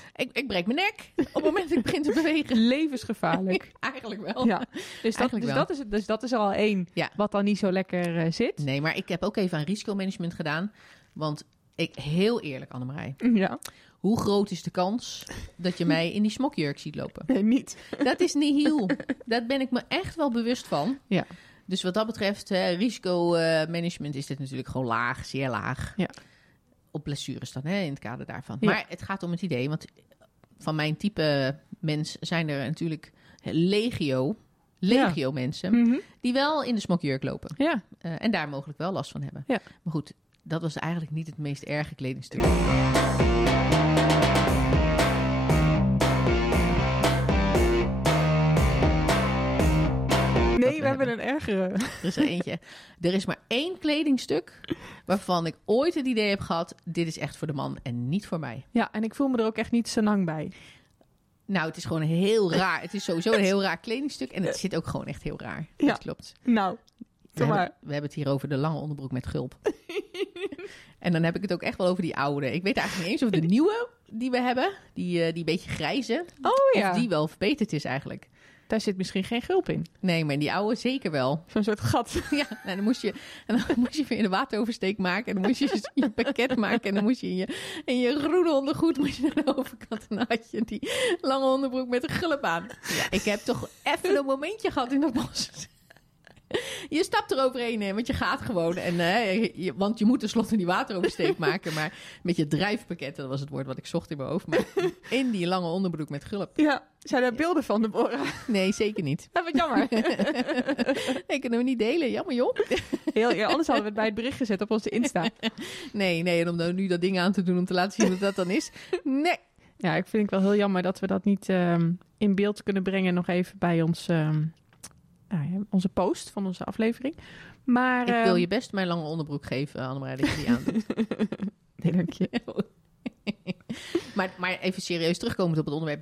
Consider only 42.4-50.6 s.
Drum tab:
CC |x---x-----------|----------------|----------------|----------------|
HH |----------------|o---o---o---o---|o---o---o---o---|o---o---o---o---|
SD |----o---o-o-oooo|----o-------o---|----o-------o---|----o-------o---|
BD |o-----o---------|o-o-----o-----o-|o-----o-o-------|o-o-----o-----o-|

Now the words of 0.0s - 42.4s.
Ik, ik breek mijn nek op het moment dat ik begin te bewegen. Levensgevaarlijk. Eigenlijk wel. Ja, dus dat, dus, wel. dat is, dus dat is er al één Ja. wat dan niet zo lekker eh, zit. Nee, maar ik heb ook even aan risicomanagement gedaan. Want Ik, heel eerlijk, Annemarij. Ja. Hoe groot is de kans dat je mij in die smokjurk ziet lopen? Nee, niet. Dat is niet heel. Daar ben ik me echt wel bewust van. Ja. Dus wat dat betreft, eh, risicomanagement is dit natuurlijk gewoon laag, zeer laag. Ja. Op blessures dan, hè, in het kader daarvan. Ja. Maar het gaat om het idee, want van mijn type mens zijn er natuurlijk legio, legio mensen, Mhm. die wel in de smokjurk lopen. Ja. Eh, en daar mogelijk wel last van hebben. Ja. Maar goed, dat was eigenlijk niet het meest erge kledingstuk.